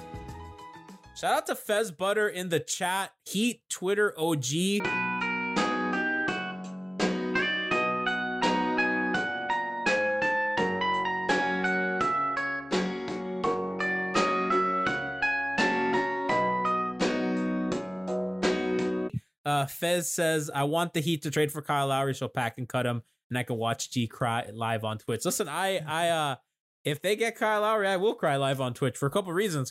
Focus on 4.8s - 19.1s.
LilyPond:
<<
  \new Staff \with { instrumentName = "Clean electric guitar" } { \time 4/4 \key b \major \tempo 4 = 84 b'8 ais'8 gis'8 g'8 fis'8 r4 d''8 | dis''8 fis''8 ais''8 gis''8 fis''8 ais''8 gis''8 a''8 | \tuplet 3/2 { ais''8 b''8 ais''8 } gis''8 fis''8 e''8 cis''8 r4 | r8 d''8 dis''8 e''8 fis''8 gis''8 a''8 ais''8 |
b''8 dis''8 r2. | }
  \new Staff \with { instrumentName = "Upright piano" } { \time 4/4 \key b \major r1 | <fis' b' dis''>1 | <fis' ais' cis''>1 | <fis' ais' cis'''>1 |
<fis' b' dis''>2~ <fis' b' dis''>8 <fis' b' dis''>4. | }
  \new Staff \with { instrumentName = "Steel-string acoustic guitar" } { \time 4/4 \key b \major << { r4 <fis b dis' fis'>8 dis'8 r4 <fis b dis' fis'>8 <dis' fis'>8 | r4 <fis b dis' fis'>4 r2 | r4 <fis ais cis' fis'>4 r4 <fis ais cis' fis'>4 | r4 <fis ais cis' fis'>8 <cis' fis'>8 r4 <fis ais cis' fis'>8 <cis' fis'>8 |
r4 <fis b dis' fis'>4 r4 <fis b dis' fis'>4 | } \\ { b,2 fis,2 | b,2 ais,4 gis,4 | fis,2 cis2 | fis,2 cis2 |
b,2 fis,2 | } >> }
  \new Staff \with { instrumentName = "Upright bass" } { \clef bass \time 4/4 \key b \major b,,2 fis,,2 | b,,2 fis,,2 | fis,,2 cis,2 | fis,,2 cis,2 |
b,,2 fis,2 | }
  \new DrumStaff \with { instrumentName = "Drums" } \drummode { \time 4/4 <hh bd>8 hh8 <hh sn>8 hh8 <hh bd>8 hh8 <hh sn>8 <hh bd>8 | <hh bd>8 hh8 <hh sn>8 hh8 <hh bd>8 hh8 <hh sn>8 <hh bd>8 | <hh bd>8 hh8 <hh sn>8 hh8 <hh bd>8 hh8 <hh sn>8 <hh bd>8 | <hh bd>8 hh8 <hh sn>8 hh8 <hh bd>8 hh8 <hh sn>8 <hh bd>8 |
<hh bd>8 hh8 <hh sn>8 hh8 <hh bd>8 hh8 <hh sn>8 <hh bd>8 | }
>>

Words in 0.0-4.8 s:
Shout out to Fez Butter in the chat. Heat Twitter OG.